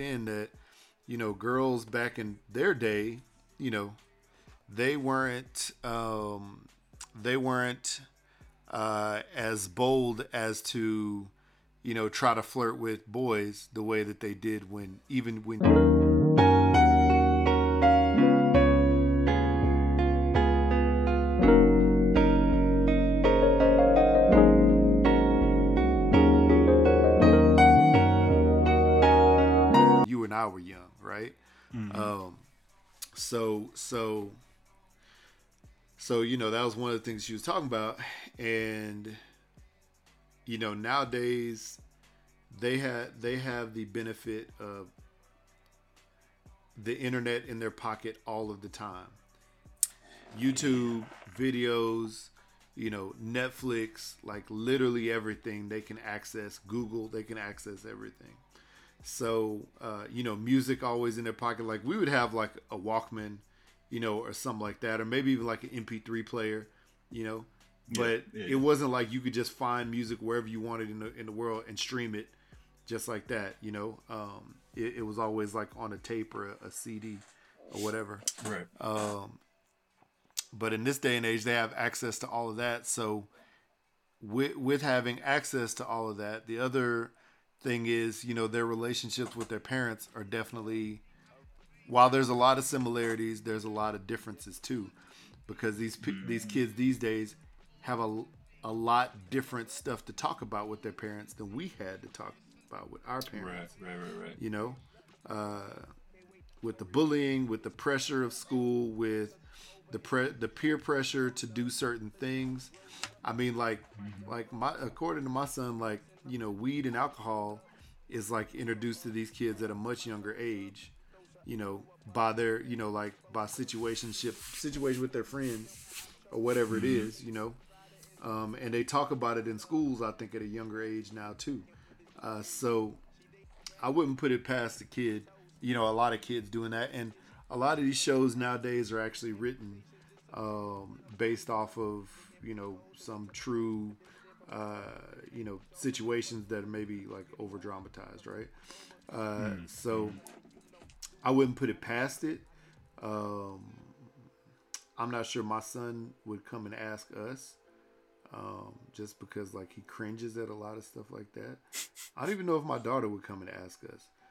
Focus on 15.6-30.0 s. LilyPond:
<<
  \new Staff \with { instrumentName = "Grand piano" } { \time 4/4 \key ees \minor \tempo 4 = 83 r4 aes''8 ges''4. f''4 | des''2. r4 | r1 | r1 |
ees''8 ges''4 r8 ges''8 aes''4 bes''8 | }
  \new Staff \with { instrumentName = "Ambient pad" } { \time 4/4 \key ees \minor << { r1 | r1 | r1 | r1 |
des'''1 | } \\ { r1 | r1 | r1 | r1 |
<bes' ees'' ges''>2.~ <bes' ees'' ges''>8 <ces'' f'' aes''>8 | } >> }
  \new Staff \with { instrumentName = "Tine electric piano" } { \time 4/4 \key ees \minor << { r1 | r1 | r2 r8 <aes' c''>16 <bes' des''>16 <c'' ees''>16 <des'' f''>16 <ees'' ges''>16 <c'' ees''>16~ | <c'' ees''>16 r2 r8. <f' aes'>16 <aes' c''>16 <bes' des''>16 <c'' ees''>16~ |
<c'' ees''>16 r2. r8. | } \\ { <ges bes des' ees' a' bes'>2.~ <ges bes des' ees' a' bes'>8 <aes ces' des' f' ces''>8~ | <aes ces' des' f' ces''>2.~ <aes ces' des' f' ces''>8 r8 | <ges bes des' ees' bes'>2~ <ges bes des' ees' bes'>8 r4. | <ges bes des' ees' aes'>2~ <ges bes des' ees' aes'>8 <ges bes des' ees' aes'>4. |
<ges bes des' ees' a' bes'>2.~ <ges bes des' ees' a' bes'>8 <aes ces' des' f' ces''>8 | } >> }
  \new Staff \with { instrumentName = "Clean electric guitar" } { \time 4/4 \key ees \minor ees4 <des' ges' bes'>4 ges'8 <des' ges' bes'>8 des'8 des8 | des4 <ces' f' aes'>4 f'8 <ces' f' aes'>8 ces'8 f'8 | ges4 <des' ees' bes'>4 ees'8 <des' ees' bes'>8 des'8 ees'8 | aes4 <des' ges' bes'>4 ges'8 <des' ges' bes'>8 des'8 ges'8 |
ees4 <des' ges' bes'>4 ges'8 <des' ges' bes'>8 des'8 des8 | }
  \new Staff \with { instrumentName = "808-style bass" } { \clef bass \time 4/4 \key ees \minor ees,8. ees16 ges,8 ees,2 r8 | des,4 ees,8 des,4 des,4. | ges,,4 ges,,8 ges,,2~ ges,,8 | aes,,4. ges,,8 c,16 ges,,16 ees,4. |
ees,8. ees16 ges,8 ees,2 r8 | }
>>